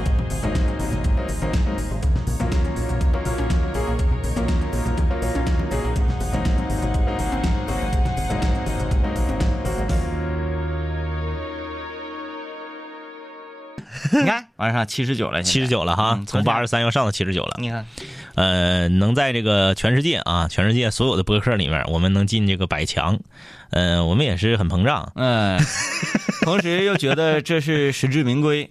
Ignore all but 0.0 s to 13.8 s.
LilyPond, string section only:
\new Staff \with { instrumentName = "String section" } { \time 4/4 \key ees \dorian \tempo 4 = 122 << { <aes' c''>1 | <bes' des''>1~ | <bes' des''>1 | <aes' c'' ges''>1~ |
<aes' c'' ges''>1 | <ees' bes' des''>1~ | <ees' bes' des''>1 | } \\ { ees'1 | ees'1~ | ees'1~ | ees'1~ |
ees'1 | r1 | r1 | } >> }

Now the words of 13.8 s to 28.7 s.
你看往上上七十九了，七十九了哈嗯，从八十三要上到七十九了。你看，呃，能在这个全世界啊，全世界所有的播客里面，我们能进这个百强，呃，我们也是很膨胀。嗯，同时又觉得这是实至名归。